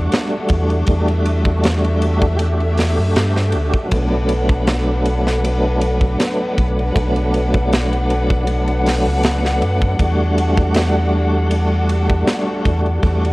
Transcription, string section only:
Already playing: A3 D4 A4 F#5
0.87 E5
3.91 D4 B4 F#5
9.99 G3 A4

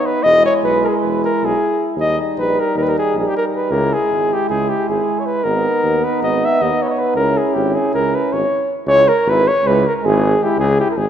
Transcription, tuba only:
0.24 E1
0.64 B1
1.04 E1
1.43 B1
1.96 D#2
2.37 A#1
2.76 D#2
3.15 A#1
3.71 C#2
4.10 G#1
4.50 C#2
4.89 G#1
5.45 G#1
5.83 D#2
6.21 G#1
6.61 D#2
7.15 C#2
7.55 G#1
7.94 C#2
8.32 G#1
8.86 C#2
9.26 G#1
9.64 C#2
10.05 G#1
10.58 C#2
10.97 G#1

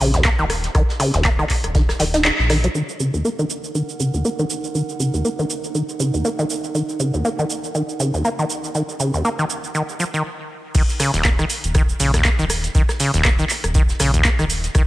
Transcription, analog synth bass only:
0.00 A#1
0.39 D#1
0.75 D#1
1.14 D#1
1.64 D#1
2.00 D#1
2.39 A#1
10.75 D#1
11.14 D#1
11.64 D#1
12.00 A#1
12.39 D#1
12.75 D#1
13.14 D#1
13.64 D#1
14.00 A#1
14.39 D#1
14.75 D#1

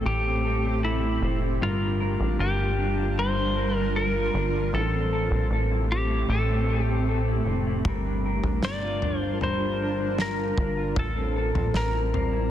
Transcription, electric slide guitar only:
0.06 G4
0.85 E4
1.63 F4
2.40 G4
3.19 C5
3.77 A#4
3.96 A#4
4.75 A4
5.92 G4
6.30 A4
6.84 G4
8.65 D5
9.18 C5
9.43 C5
10.22 A#4
10.99 A4
11.77 A#4

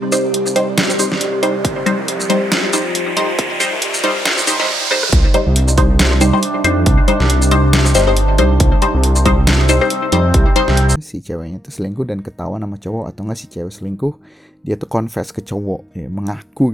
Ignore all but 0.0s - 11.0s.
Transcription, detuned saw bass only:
0.25 C2
0.99 G1
1.21 C2
1.65 C2
1.99 C2
3.17 F2
3.39 C2
3.73 C2
4.47 G1
5.13 C2
5.47 C2
6.64 F2
6.86 C2
7.20 C2
7.95 G1
8.39 C2
8.60 C2
8.94 C2
10.13 F2
10.34 C2
10.68 C2

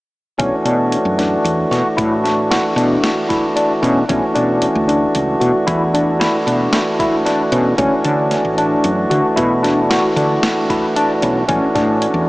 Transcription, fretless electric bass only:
0.39 B1
0.65 B2
1.05 F#2
1.44 E2
1.71 B2
1.98 A2
2.76 B2
3.83 B2
4.10 B1
4.36 B2
4.75 D2
5.15 C#2
5.41 B2
5.68 E2
6.47 B2
7.52 B2
7.79 D2
8.05 D3
8.45 A1
8.84 F#2
9.11 D3
9.38 B2
10.16 D3
11.23 B1
11.49 A1
11.75 A2
12.14 E2

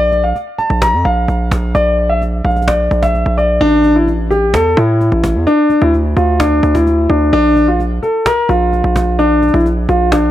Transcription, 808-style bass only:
Already playing: A#1
0.70 A#1
0.93 F2
1.05 A#1
1.28 A#1
1.52 A#1
1.75 A#1
2.45 A#1
2.91 A#1
3.26 A#1
3.61 A1
4.54 E2
4.77 A2
5.12 A1
5.35 E2
5.82 D2
6.17 D2
6.63 D2
7.10 D2
7.33 A#1
8.49 A#1
8.84 A#1
9.54 A#1
9.89 A#1

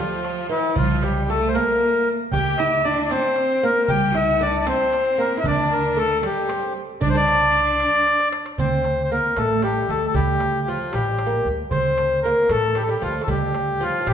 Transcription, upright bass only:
0.76 C2
2.32 D2
3.88 C2
5.45 D2
7.02 C2
8.58 D2
9.37 A1
9.88 D2
10.14 D2
10.94 A1
11.45 D2
11.71 D2
12.49 A1
13.02 D2
13.27 D2
14.06 A1

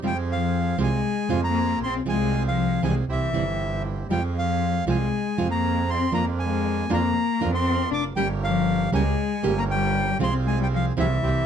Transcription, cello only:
0.03 G3
0.30 F3
0.82 G#3
1.46 A#3
1.85 C4
2.09 G#3
2.47 F3
2.84 G#3
3.10 E3
4.10 G3
4.35 F3
4.86 G#3
5.51 A#3
5.89 C4
6.14 A#3
6.41 G#3
6.89 A#3
7.53 C4
7.91 D4
8.17 G3
8.43 F3
8.93 G#3
9.58 A#3
9.70 G3
10.20 C4
10.46 G#3
10.60 G3
10.73 F3
10.97 E3

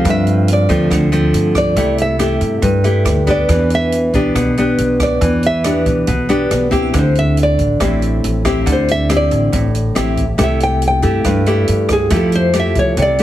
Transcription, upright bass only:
0.05 G2
0.69 D2
0.91 D2
1.33 G2
1.76 C2
2.41 G2
2.62 G2
3.05 D2
3.49 E2
4.14 B1
4.35 B1
4.78 B1
5.21 E2
5.86 B1
6.08 B1
6.51 B1
6.94 D2
7.59 A1
7.80 A1
8.24 A1
8.67 D2
9.31 A1
9.53 A1
9.96 A1
10.39 C2
11.03 G2
11.25 G2
11.68 G2
12.11 F2
12.76 C2
12.97 C2

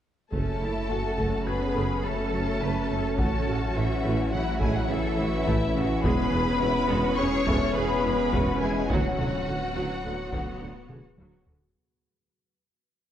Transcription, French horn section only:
0.32 A3
1.47 B3
2.04 A3
3.19 A3
3.75 E3
4.32 F#3
4.61 G#3
4.75 F#3
4.88 E3
6.03 B3
7.18 C#4
7.75 B3
8.62 G#3
8.89 F#3

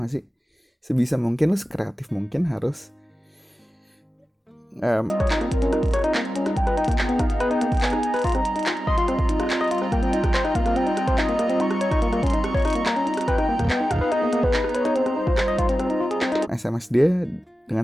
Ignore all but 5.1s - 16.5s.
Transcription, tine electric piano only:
5.20 C#5
5.31 D#4
5.41 A#3
5.62 C#4
5.73 D#4
5.94 C#5
6.04 D#4
6.15 A#3
6.36 C#4
6.46 D#4
6.67 B4
6.77 D#4
6.88 A#3
7.09 B3
7.19 D#4
7.40 B4
7.51 D#4
7.61 A#3
7.82 B3
7.93 D#4
8.14 B4
8.24 F4
8.35 C4
8.56 D#4
8.66 F4
8.87 D#5
8.98 F4
9.08 C4
9.29 D#4
9.40 F4
9.61 D#5
9.71 F4
9.82 C4
9.92 A#3
10.03 C4
10.13 D#4
10.34 C5
10.45 D#4
10.55 A#3
10.66 A#3
10.76 C4
10.87 D#4
11.08 C5
11.18 D#4
11.29 A#3
11.39 A#3
11.50 C4
11.60 D#4
11.81 C#5
11.91 D#4
12.02 A#3
12.12 A#3
12.23 C#4
12.33 D#4
12.54 C#5
12.65 D#4
12.75 A#3
12.86 A#3
12.96 C#4
13.07 D#4
13.28 B4
13.38 D#4
13.49 A#3
13.59 A#3
13.70 B3
13.80 D#4
14.01 B4
14.12 D#4
14.22 A#3
14.33 A#3
14.43 B3
14.54 D#4
14.75 B4
14.85 D#4
14.96 C4
15.06 C4
15.17 D#4
15.27 F4
15.48 D#5
15.58 F4
15.69 C4
15.79 C4
15.90 D#4
16.00 F4
16.11 G#4
16.21 C4
16.32 D#4
16.42 G#4

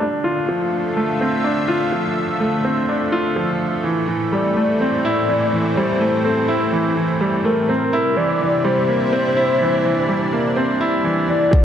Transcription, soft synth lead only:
4.34 D5
4.81 D5
5.77 C5
6.25 A4
7.45 A#4
8.17 D5
8.64 C5
11.28 D5

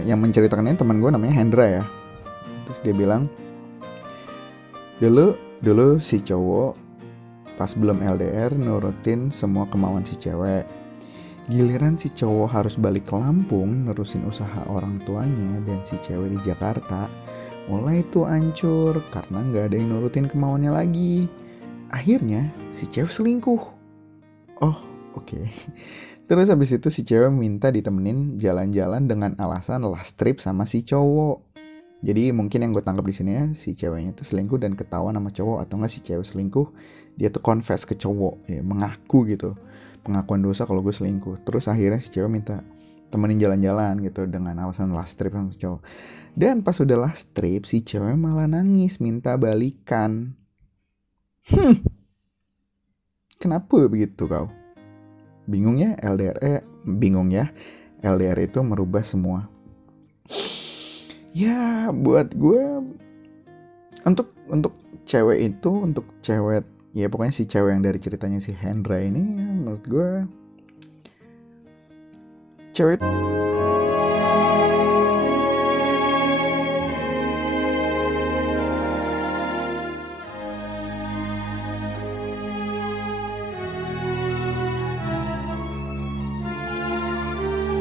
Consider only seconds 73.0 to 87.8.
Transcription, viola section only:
73.53 G#4
75.21 C#5
76.89 C5
78.59 F4
80.18 F4
80.25 D#4
81.98 G#4
83.55 F#4
85.02 E4
86.43 F4
87.39 G4

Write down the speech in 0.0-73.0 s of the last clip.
yang menceritakannya teman gue namanya Hendra ya. Terus dia bilang dulu dulu si cowok pas belum LDR nurutin semua kemauan si cewek. Giliran si cowok harus balik ke Lampung nerusin usaha orang tuanya dan si cewek di Jakarta mulai itu hancur karena nggak ada yang nurutin kemauannya lagi. Akhirnya si cewek selingkuh. Oh oke. okay. terus habis itu si cewek minta ditemenin jalan-jalan dengan alasan last trip sama si cowok jadi mungkin yang gue tangkap di sini ya si ceweknya tuh selingkuh dan ketahuan sama cowok atau enggak si cewek selingkuh dia tuh confess ke cowok ya mengaku gitu pengakuan dosa kalau gue selingkuh terus akhirnya si cewek minta temenin jalan-jalan gitu dengan alasan last trip sama cowok. Dan pas udah last trip si cewek malah nangis minta balikan. Hmm. Kenapa begitu kau? Bingung ya LDR eh bingung ya. LDR itu merubah semua. Ya buat gue untuk untuk cewek itu untuk cewek ya pokoknya si cewek yang dari ceritanya si Hendra ini menurut gue cewek